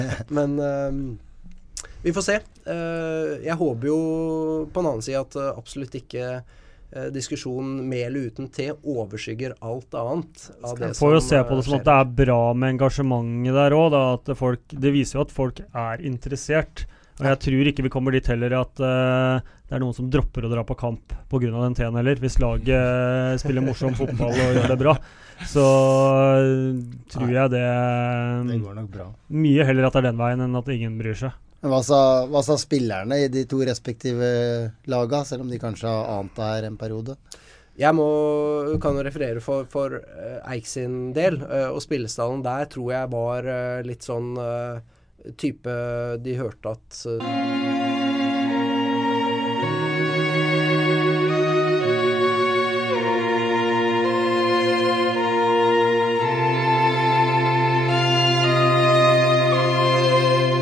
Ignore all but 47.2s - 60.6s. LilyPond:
<<
  \new Staff \with { instrumentName = "Violin" } { \time 4/4 \key bes \minor \tempo 4 = 54 f''4 bes''4 des'''4. ees'''8 | des'''4 bes''4 c'''4 bes''4 | a''4. f'''8 ees'''4 c'''4 | }
  \new Staff \with { instrumentName = "Violin" } { \time 4/4 \key bes \minor f'4 bes'4 des''4. ees''8 | des''4 bes'4 c''4 bes'4 | a'4. f''8 ees''4 c''4 | }
  \new Staff \with { instrumentName = "Viola" } { \time 4/4 \key bes \minor des'2 ges'2~ | ges'4 f'2. | f'1 | }
  \new Staff \with { instrumentName = "Cello" } { \clef bass \time 4/4 \key bes \minor bes,2 ees2 | bes,1 | c1 | }
>>